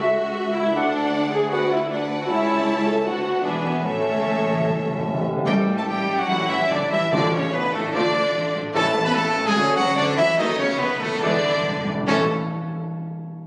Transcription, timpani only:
3.85 A2
3.93 A2
4.00 A2
4.08 A2
4.15 A2
4.21 A2
4.30 A2
4.38 A2
4.45 A2
4.53 A2
4.61 A2
4.68 A2
4.76 A2
4.83 A2
4.91 A2
4.99 A2
5.06 A2
5.14 A2
5.22 A2
5.30 A2
5.37 A2
5.46 A2
7.12 A2
8.76 A2
11.22 E2
11.30 E2
11.38 E2
11.46 E2
11.54 E2
11.63 E2
11.71 E2
11.79 E2
11.88 E2
11.96 E2
12.08 A2

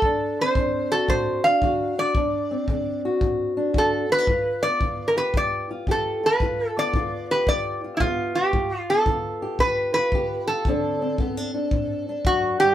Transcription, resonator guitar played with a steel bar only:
Already playing: A4
0.41 C5
0.92 A4
1.10 C5
1.44 F5
1.99 D5
3.78 A4
4.12 B4
4.63 D5
5.08 A#4
5.18 B4
5.37 D5
5.91 A4
6.26 B4
6.68 A4
6.79 D5
7.31 B4
7.49 D5
7.97 E4 F4
8.35 G4
8.79 F4
8.90 A4
9.60 B4
9.94 B4
10.47 A4
12.26 F#4
12.60 G4

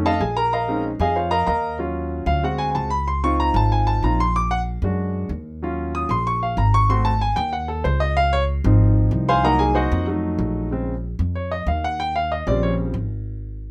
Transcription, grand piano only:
0.06 A4 D#5 F5 A5
0.21 G#4 G#5
0.37 A#4 A#5
0.53 A#4 D#5 F5 A#5
0.68 G#3 C4 C#4 D#4
1.00 G#4 D#5 F5 G#5
1.16 F4 C5 C#5 F5
1.31 A#4 D#5 F5 A#5
1.47 A#4 D#5 F5 A#5
1.79 F#3 C#4 F4
2.27 F5
2.43 G#3 C4 F#4 F#5
2.58 G#5
2.71 G#5
2.75 A5
2.90 B5
3.08 C6
3.24 C4 D#4 F4 C#6
3.40 A#5
3.56 A5
3.72 G#5
3.87 A5
4.04 C4 D#4 F4 A#5
4.20 C6
4.36 D6
4.51 F#5
4.84 G#3 D4 F#4
5.62 F#3 C#4 F4
5.95 D#6
6.11 C6
6.27 C#6
6.43 F5
6.58 A#5
6.74 C#6
6.89 A3 C4 F#4 C6
7.05 A5
7.21 G#5
7.36 G5
7.53 F#5
7.68 A4
7.84 C5
8.00 D#5
8.17 F5
8.33 C#5
8.65 F3 C4 D#4
9.29 C5 F5 G#5 C6
9.43 F#3 A#3 D#4 A#4 D#5 F#5 A#5
9.59 G#4 G#5
9.75 F#4 C5 D#5 F#5
10.07 F#3 A3 D#4
10.71 C#3 G#3 C4
11.35 C#5
11.51 D#5
11.68 F5
11.84 F#5
12.00 G5
12.16 F5
12.32 D#5
12.47 C#3 F3 G3 C4 D5
12.63 C#5

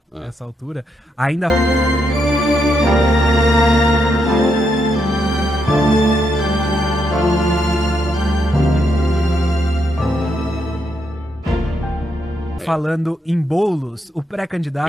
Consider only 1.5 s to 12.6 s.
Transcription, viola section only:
Already playing: A#3 F4
2.85 C4
5.67 D4 F4
8.54 C4 G4
10.00 A4
11.46 F4

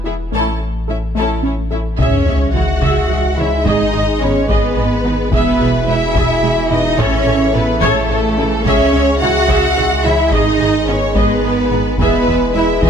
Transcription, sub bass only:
Already playing: E1
0.33 A1
1.99 C#2
3.66 G#1
5.33 E1
7.00 A1
8.66 C#2
10.33 G#1
12.00 E1

